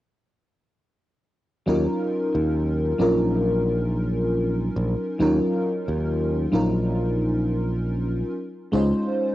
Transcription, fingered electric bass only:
1.68 D#2
2.35 D#2
3.00 A#1
4.76 A#1
5.20 D#2
5.88 D#2
6.53 A#1
8.73 C#2

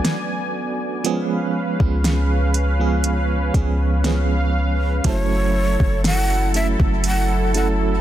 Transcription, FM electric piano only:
Already playing: F#3 A3 B3 C#4 D4 F#4 A4
1.04 F3 G#3 B3 C#4 G#4
1.79 F3 G#3 B3 C#4 F4
2.79 F3 G#3 B3 C#4 G#4
3.54 F3 G#3 B3 C#4 G#4
4.04 F3 G#3 B3 C#4 G#4
5.04 F#3 A3 C#4 E4 A4
6.54 F#3 A3 C#4 E4 A4
7.54 F#3 A3 C#4 E4 A4

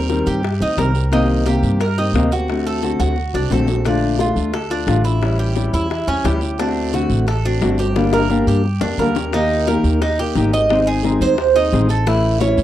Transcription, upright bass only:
Already playing: D#2
0.27 G2
0.61 D2
0.77 C2
1.63 G2
2.13 D2
2.99 D2
3.34 C2
3.51 A#1
4.36 D2
4.87 A1
5.73 E2
6.07 E2
6.25 D2
7.10 A1
7.61 G1
8.47 G2
8.81 F2
8.98 D#2
9.84 D#2
10.35 G#1
11.21 D#2
11.72 A1
12.58 E2

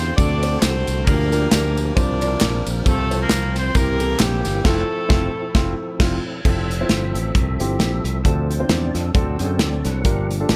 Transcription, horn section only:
Already playing: C4 F4 C5
0.17 D4 F#4 A4 D5
0.60 C4 F#4 A4 C5
1.05 A#3 F4 G4 A#4
1.50 A#3 F4 G4 A#4
1.96 D4 F4 A#4 D5
2.87 A3 C4 F4 A4
3.21 A#3 F4 A#4
3.58 C4 C5
3.76 A#3 E4 G4 A#4
4.20 G3 A#3 E4 G4
4.65 A3 C4 E4 A4

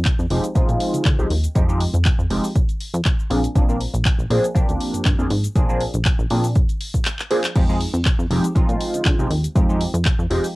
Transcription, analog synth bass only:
0.19 F2
0.30 F1
0.56 A#2
0.69 A#2
0.94 D3
1.06 D3
1.19 C2
1.30 D#2
1.56 F2
1.94 F2
2.19 F2
2.30 F1
2.94 F2
3.30 A#1
3.56 A#1
3.94 A#1
4.19 A#1
4.30 A#2
4.55 D2
4.69 D2
4.94 G2
5.06 G2
5.19 F2
5.30 G#2
5.55 A#1
5.94 A#1
6.19 A#1
6.31 A#2
6.56 F2
7.56 F2
7.94 F2
8.19 F2
8.30 F1
8.56 A#2
8.69 A#2
8.94 D3
9.06 D3
9.19 C2
9.30 D#2
9.56 F2
9.94 F2
10.19 F2
10.30 F1

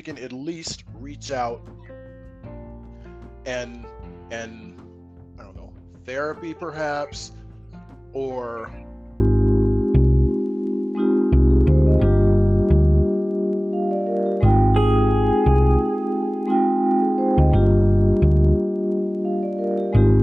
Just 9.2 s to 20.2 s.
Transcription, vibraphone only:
Already playing: G#3 C4 D#4 F4 G4
10.95 G#3 C4 D#4 F4
10.99 G4
11.50 G#4
11.67 C5
11.87 D#5
11.99 G3 A#3 D4 F4
12.04 G4
13.73 F5
13.91 D5
14.07 A#4
14.26 G4
14.40 G#3 C4 D#4 F4
14.45 G5
16.47 G#3 C4 D#4 F4
16.51 G5
17.02 G#4
17.18 C5
17.38 D#5
17.51 G3 A#3 D4 F4
17.55 G4
19.25 F5
19.43 D5
19.58 A#4
19.78 G4
19.92 G#3 C4 D#4 F4
19.97 G4

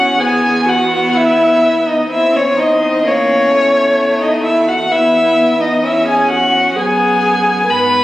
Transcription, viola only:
Already playing: F#4
0.19 G#4
0.66 F#4
1.14 E4
1.86 D#4
2.10 E4
2.33 C#4
2.57 D#4
3.03 C#4
4.20 D#4
4.44 E4
4.67 F#4
4.91 E4
5.60 D#4
5.84 E4
6.05 G#4
6.30 F#4
6.76 G#4
7.67 B4

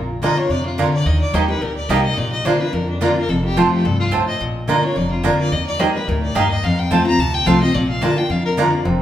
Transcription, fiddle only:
0.22 D#5
0.37 C#5
0.51 D5
0.66 F4
0.79 A#4
0.93 D5
1.06 D#5
1.21 D5
1.34 C5
1.48 B4
1.62 A#4
1.76 D5
1.89 F5
2.04 D#5
2.18 D5
2.32 D#5
2.45 C5
2.60 B4
2.74 A#4
2.89 D4
3.02 F4
3.17 A#4
3.30 A4
3.44 G4
3.58 F4
3.73 G4
3.85 A4
4.00 F4
4.28 D#5
4.69 D#5
4.84 C#5
4.97 D5
5.11 F4
5.24 A#4
5.39 D5
5.52 D#5
5.66 D5
5.80 C5
5.94 B4
6.08 A#4
6.22 D5
6.35 F5
6.51 D#5
6.64 F5
6.79 G5
6.91 A5
7.06 A#5
7.19 A5
7.34 G5
7.46 F5
7.61 D#5
7.74 D5
7.89 F5
8.02 A5
8.18 G5
8.30 F5
8.45 A#4

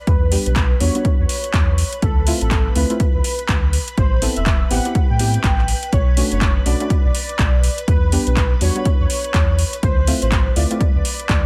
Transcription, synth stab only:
0.31 G3 B3 D4 G4
0.80 G3 B3 D4 F#4
0.94 G3 B3 D4 F#4
2.26 A3 C4 E4 F4
2.75 A3 C4 E4 F4
2.90 A3 C4 E4 F4
4.21 B3 C4 E4 A4
4.70 B3 C4 E4 G4
4.85 B3 C4 E4 G4
5.19 B3 C4 E4 G4
6.17 A3 C#4 D4 F#4
6.66 A3 C#4 D4 F#4
6.80 A3 C#4 D4 F#4
8.12 G3 B3 D4 G4
8.61 G3 B3 D4 F#4
8.75 G3 B3 D4 F#4
10.07 A3 C4 E4 F4
10.56 A3 C4 E4 F4
10.70 A3 C4 E4 F4

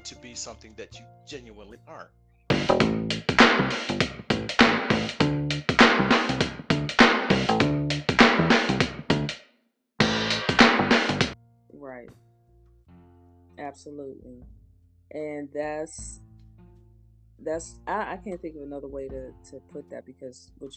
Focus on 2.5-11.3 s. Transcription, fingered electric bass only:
2.50 G1
2.69 E1
2.80 A1
3.59 C2
3.89 G1
4.19 muted fingered electric bass stroke
4.30 A1
4.61 A1
4.90 A1
5.21 D2
5.99 C2
6.29 C2
6.59 muted fingered electric bass stroke
6.70 D2
7.30 C2
7.49 A1
7.60 D2
8.39 E2
8.69 C2
8.99 muted fingered electric bass stroke
9.10 D2
10.00 A1
10.79 G1
11.09 G1

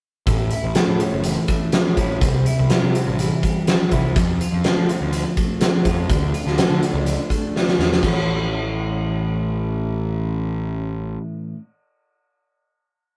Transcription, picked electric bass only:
0.27 A1
0.64 A1
0.88 A2
1.12 F#1
1.97 A1
2.21 C2
2.59 C2
2.83 C3
3.07 A1
3.92 C2
4.16 F2
4.52 F2
4.76 F3
5.01 D2
5.86 F2
6.10 D2
6.46 D2
6.70 D3
6.93 C#2
7.79 E2
8.03 A1

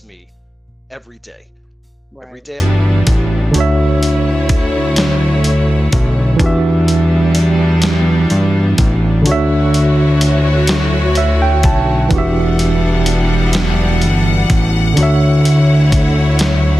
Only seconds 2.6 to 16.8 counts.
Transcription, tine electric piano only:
Already playing: E3 D4 F#4 G4 E5
3.51 D3 D4
3.55 F#4 C#5
3.60 E5
6.36 E3 D4
6.41 F#4 G4
6.46 E5
9.22 D3 D4
9.27 F#4 C#5
9.31 E5
11.18 E5
11.42 G5
11.65 A5
12.09 E3 D4
12.14 F#4 G4
12.18 E5
14.94 D3 D4
14.98 F#4 C#5
15.03 E5

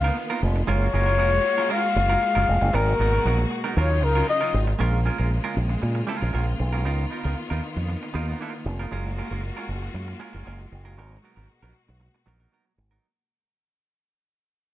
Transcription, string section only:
Already playing: D#3 A#3 B3 F4
0.67 G#3 F4 F#4
2.74 B2 A#3 F#4
3.77 C#3 F#3 D#4 F4
4.79 C#3 G#3 A#3 F4
6.85 D#3 A#3 B3
8.90 G#3 F4 F#4
10.98 B2 F#4

